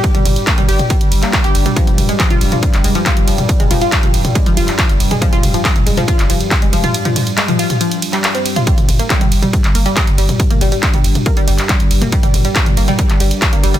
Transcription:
<<
  \new Staff \with { instrumentName = "Synth arpeggio sound" } { \clef bass \time 4/4 \key f \dorian \tempo 4 = 139 r16 g16 r8 bes16 g16 g'16 r16 g16 r8 bes16 g16 g'16 r16 g16 | f16 r8 aes16 f16 f'16 r16 f16 r8 aes16 f16 f'16 r16 f16 r16 | r16 aes16 f16 f'16 r16 f16 r8 aes16 f16 f'16 r16 f16 r8 aes16 | f16 f'16 r16 f16 r8 aes16 f16 f'16 r16 f16 r8 aes16 f16 f'16 |
r16 f16 r8 aes16 f16 f'16 r16 f16 r8 g16 r16 c'16 r16 f'16 | g16 r8 bes16 g16 g16 r16 g16 r8 bes16 g16 g16 r16 g16 r16 | r16 bes16 g16 g16 r16 g16 r8 bes16 g16 g16 r16 g16 r8 bes16 | g16 g16 r16 g16 r8 bes16 g16 g16 r16 g16 r8 bes16 g16 g16 | }
  \new Staff \with { instrumentName = "Synth drone" } { \clef bass \time 4/4 \key f \dorian <g, g>1~ | <g, g>1~ | <g, g>1~ | <g, g>1~ |
<g, g>1 | <g, g>1~ | <g, g>1~ | <g, g>1 | }
  \new Staff \with { instrumentName = "Sub bass" } { \clef bass \time 4/4 \key f \dorian r16 g,,16 g,,16 r8 g,,16 g,,16 r8 g,,16 g,,16 r8 g,,16 g,,16 r16 | r16 f,,16 f,,16 r8 f,,16 f,,16 r8 f,,16 f,,16 r8 f,,16 f,,16 r16 | r16 f,,16 f,,16 r8 f,,16 f,,16 r8 f,,16 f,,16 r8 f,,16 f,,16 r16 | r16 f,,16 f,,16 r8 f,,16 f,,16 r8 f,,16 f,,16 r8 f,,16 f,,16 r16 |
r1 | r16 g,,16 g,,16 r8 g,,16 g,,16 r8 g,,16 g,,16 r8 g,,16 g,,16 r16 | r16 g,,16 g,,16 r8 g,,16 g,,16 r8 g,,16 g,,16 r8 g,,16 g,,16 r16 | r16 g,,16 g,,16 r8 g,,16 g,,16 r8 g,,16 g,,16 r8 g,,16 g,,16 r16 | }
  \new DrumStaff \with { instrumentName = "Drums" } \drummode { \time 4/4 <hh bd cymr>16 <hh toml>16 <hho cymr toml>16 hh16 <hc hh bd cymr>16 <hh toml>16 <hho cymr>16 <hh toml>16 <hh bd cymr>16 hh16 <hho cymr>16 <hc hh>16 <hc hh bd cymr>16 hh16 <hho cymr>16 <hh toml>16 | <hh bd cymr>16 <hh toml>16 <hho cymr toml>16 hh16 <hc hh bd cymr>16 <hh toml>16 <hho cymr>16 <hh toml>16 <hh bd cymr>16 <hc hh>16 <hho cymr>16 hh16 <hc hh bd cymr>16 hh16 <hho cymr>16 <hh toml>16 | <hh bd cymr>16 <hh toml>16 <hho cymr toml>16 hh16 <hc hh bd cymr>16 <hh toml>16 <hho cymr>16 <hh toml>16 <hh bd cymr>16 hh16 <hho cymr>16 <hc hh>16 <hc hh bd cymr>16 hh16 <hho cymr>16 <hh toml>16 | <hh bd cymr>16 <hh toml>16 <hho cymr toml>16 hh16 <hc hh bd cymr>16 <hh toml>16 <hho cymr>16 <hh toml>16 <hh bd cymr>16 <hc hh>16 <hho cymr>16 hh16 <hc hh bd cymr>16 hh16 <hho cymr>16 <hh toml>16 |
<hh cymr>16 <hh toml>16 <hho cymr toml>16 hh16 <hc hh cymr>16 <hh toml>16 <hho cymr>16 <hh toml>16 <hh cymr>16 hh16 <hho cymr>16 <hc hh>16 <hc hh cymr>16 hh16 <hho cymr>16 <hh toml>16 | <hh bd cymr>16 <hh toml>16 <hho cymr toml>16 hh16 <hc hh bd cymr>16 <hh toml>16 <hho cymr>16 <hh toml>16 <hh bd cymr>16 <hc hh>16 <hho cymr>16 hh16 <hc hh bd cymr>16 hh16 <hho cymr>16 <hh toml>16 | <hh bd cymr>16 <hh toml>16 <hho cymr toml>16 hh16 <hc hh bd cymr>16 <hh toml>16 <hho cymr>16 <hh toml>16 <hh bd cymr>16 hh16 <hho cymr>16 <hc hh>16 <hc hh bd cymr>16 hh16 <hho cymr>16 <hh toml>16 | <hh bd cymr>16 <hh toml>16 <hho cymr toml>16 hh16 <hc hh bd cymr>16 <hh toml>16 <hho cymr>16 <hh toml>16 <hh bd cymr>16 <hc hh>16 <hho cymr>16 hh16 <hc hh bd cymr>16 hh16 <hho cymr>16 <hh toml>16 | }
>>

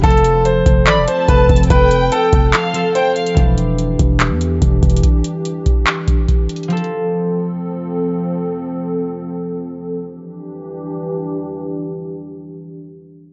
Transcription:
<<
  \new Staff \with { instrumentName = "Violin section" } { \time 4/4 \key e \phrygian \tempo 4 = 144 r2 b''8 a''4. | g''2 f''4 g''8 f''8 | r1 | r1 |
r1 | r1 | r1 | r1 | }
  \new Staff \with { instrumentName = "Grand piano" } { \time 4/4 \key e \phrygian a'4 c''4 d''8 c''8 b'8 r8 | b'4 a'2 c''8 r8 | r1 | r1 |
r1 | r1 | r1 | r1 | }
  \new Staff \with { instrumentName = "Analog synth pad" } { \time 4/4 \key e \phrygian <f c' a'>1~ | <f c' a'>1 | <e d' g'>1~ | <e d' g'>1 |
<f c' a'>1~ | <f c' a'>1 | <e d' g'>1~ | <e d' g'>1 | }
  \new Staff \with { instrumentName = "Harp" } { \time 4/4 \key e \phrygian <f c' a'>1~ | <f c' a'>2~ <f c' a'>8 <f c' a'>4. | <e d' g'>1~ | <e d' g'>1 |
<f c' a'>1~ | <f c' a'>2~ <f c' a'>8 r4. | r1 | r1 | }
  \new Staff \with { instrumentName = "808-style bass" } { \clef bass \time 4/4 \key e \phrygian f,,4. f,,8 a,,16 f,,16 r8 f,,8 f,,8 | f,,4 r8 f,,8 r2 | e,,4. e,,8. e,8. e,,8 e,,8 | r1 |
r1 | r1 | r1 | r1 | }
  \new DrumStaff \with { instrumentName = "Drums" } \drummode { \time 4/4 \tuplet 3/2 { <hh bd>16 hh16 hh16 hh16 r16 r16 } hh8 <hh bd>8 <hc hh>8 hh8 \tuplet 3/2 { <hh bd>16 r16 r16 <hh bd>16 hh16 hh16 } | <hh bd>8 hh8 hh8 <hh bd>8 <hc hh>8 hh8 hh8 hh16 hh16 | <hh bd>8 hh8 hh8 <hh bd>8 <hc hh>8 hh8 \tuplet 3/2 { <hh bd>16 r16 r16 <hh bd>16 hh16 hh16 } | <hh bd>8 hh8 hh8 <hh bd>8 <hc hh>8 <hh bd>8 \tuplet 3/2 { <hh bd>16 r16 r16 hh16 hh16 hh16 } |
\tuplet 3/2 { hh16 hh16 hh16 r16 r16 r16 } r4 r4 r4 | r4 r4 r4 r4 | r4 r4 r4 r4 | r4 r4 r4 r4 | }
>>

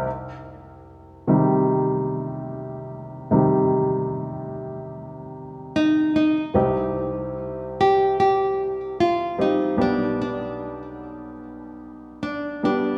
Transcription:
<<
  \new Staff \with { instrumentName = "Nylon-string guitar" } { \time 4/4 \key c \minor \tempo 4 = 74 r1 | r2. ees'8 ees'8~ | ees'4 r8 g'8 g'4 f'8 ees'8 | d'8 d'2 r8 d'8 d'8 | }
  \new Staff \with { instrumentName = "Grand piano" } { \time 4/4 \key c \minor r1 | r1 | <g c' ees' g'>2 r4. <g c' ees' g'>8 | <g b d' g'>2 r4. <g b d' g'>8 | }
  \new Staff \with { instrumentName = "Grand piano" } { \clef bass \time 4/4 \key c \minor r4. <c ees g>2~ <c ees g>8 | <c ees g>1 | <c, c>1 | <b,, b,>1 | }
>>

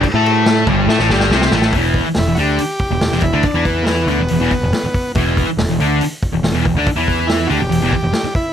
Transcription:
<<
  \new Staff \with { instrumentName = "Transistor combo organ" } { \time 4/4 \key e \minor \tempo 4 = 140 r1 | r4 e'8 <fis' g'>2 e'8 | d'8 b8 <ais b>2. | r1 |
r4 e'8 <fis' g'>2 e'8 | }
  \new Staff \with { instrumentName = "Distorted electric guitar" } { \clef bass \time 4/4 \key e \minor r16 <a a'>4~ <a a'>16 <g, g>8 <a a'>16 <a, a>16 <g, g>8 <c c'>8 <a, a>8 | <e, e>8. r16 e,16 e,16 <d d'>8 r8. e,16 e,16 <e, e>16 e,16 <d d'>16 | r16 <e e'>4~ <e e'>16 <d d'>16 e,16 e,16 <e, e>16 r16 e,16 r4 | <e, e>8. r16 e,16 e,16 <d d'>8 r8. e,16 e,16 <e, e>16 e,16 <d d'>16 |
r16 <e e'>4~ <e e'>16 <d d'>16 e,16 e,16 <e, e>16 r16 e,16 r4 | }
  \new Staff \with { instrumentName = "Picked electric bass" } { \clef bass \time 4/4 \key e \minor r16 a,4~ a,16 g,,8 a,16 a,,16 g,,8 c,8 a,,8 | e,,8. r16 e,,16 e,,16 d,8 r8. e,,16 e,,16 e,,16 e,,16 d,16 | r16 e,4~ e,16 d,16 e,,16 e,,16 e,,16 r16 e,,16 r4 | e,,8. r16 e,,16 e,,16 d,8 r8. e,,16 e,,16 e,,16 e,,16 d,16 |
r16 e,4~ e,16 d,16 e,,16 e,,16 e,,16 r16 e,,16 r4 | }
  \new DrumStaff \with { instrumentName = "Drums" } \drummode { \time 4/4 <cymc bd>8 cymc8 <cymc sn>8 <cymc bd>8 sn16 sn16 sn16 sn16 sn16 sn16 sn16 sn16 | <hho bd>8 <hho bd>8 <hho sn>8 hho8 hho8 <hho bd>8 <hho sn>16 sn16 <hho bd>8 | <hho bd>8 <hho bd>8 <hho sn>8 hho8 hho8 <hho bd>8 <hho sn>8 <hho bd>8 | <hho bd>8 <hho bd>8 <hho sn>8 hho8 hho8 <hho bd>8 <hho sn>8 <hho bd>8 |
<hho bd>8 <hho bd>8 <hho sn>8 hho8 hho8 <hho bd>8 <hho sn>8 <hho bd>8 | }
>>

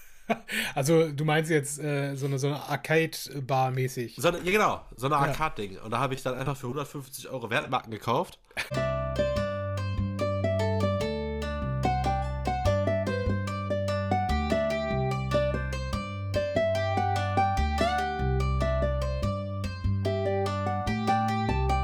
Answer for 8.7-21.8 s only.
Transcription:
<<
  \new Staff \with { instrumentName = "Nylon-string guitar" } { \time 4/4 \key c \lydian \tempo 4 = 146 e''4 d''4. r4 d''8 | e''4 d''4. r4 fis''8 | g''8 a''8 fis''8 d''8 e''8 <b' c''>8 c''4 | d''4 fis''4 e''4. r8 |
d''8 c''2 d''8 e''4 | fis''4 g''4 fis''4. r8 | e''8 d''2 r4 e''8 | d''4 fis''4 g''4 a''8 g''8 | }
  \new Staff \with { instrumentName = "Cuban tres" } { \time 4/4 \key c \lydian d'4 c''8 d'4 c''4 d''8~ | d''8 a'8 d''8 a'4 d'4 c''8 | d'4 c''8 d'4 c''4 d''8 | r8 d'4 g'8 d'8 g'4 d''8 |
d'4 c''8 d''4 c''4 g'8~ | g'8 d'4 g'8 d'8 g'4 d''8 | d'4 c''8 d''4 c''4 g'8~ | g'8 d'4 g'8 d'8 g'4 d''8 | }
  \new Staff \with { instrumentName = "Upright bass" } { \clef bass \time 4/4 \key c \lydian c,4. g,4. g,4~ | g,4. d,4. c,4~ | c,4. g,4. g,4~ | g,4. d,4. c,4~ |
c,4. g,4 fis,8 g,4~ | g,4. d,4. c,4~ | c,4. g,4 fis,8 g,4~ | g,4. a,4. c,4 | }
>>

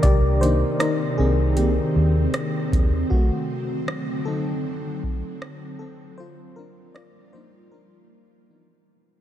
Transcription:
<<
  \new Staff \with { instrumentName = "FM electric piano" } { \time 4/4 \key c \minor \tempo 4 = 78 <g' d''>8 <ees' c''>8 <ees' bes'>8 <c' aes'>8 <bes g'>4. r8 | <a fis'>4. <c' a'>2 <c' a'>8 | <f' c''>8 <d' bes'>8 <f' d''>8 <ees' c''>8 <d' bes'>4. r8 | }
  \new Staff \with { instrumentName = "FM electric piano" } { \time 4/4 \key c \minor r8 <ees bes d'>8 r2. | r4. <fis c' ees'>8 r2 | r4. <f bes d'>4. <e b dis'>4 | }
  \new Staff \with { instrumentName = "Ambient pad" } { \clef bass \time 4/4 \key c \minor << { c'1~ | c'1 | <bes f'>2. <e b>4 | } \\ { <c ees>1 | <d fis>1 | <f g>2. <b, gis>4 | } >> }
  \new Staff \with { instrumentName = "Fingered electric bass" } { \clef bass \time 4/4 \key c \minor c,4 r8 c,4 ees,8 r8 ees,8 | r1 | r1 | }
  \new DrumStaff \with { instrumentName = "Drums" } \drummode { \time 4/4 <hh bd>8 hh8 <hh ss>4 hh4 <hh ss>8 <hh bd>8 | bd4 ss4 r8 bd8 ss4 | r4 ss4 r4 r4 | }
>>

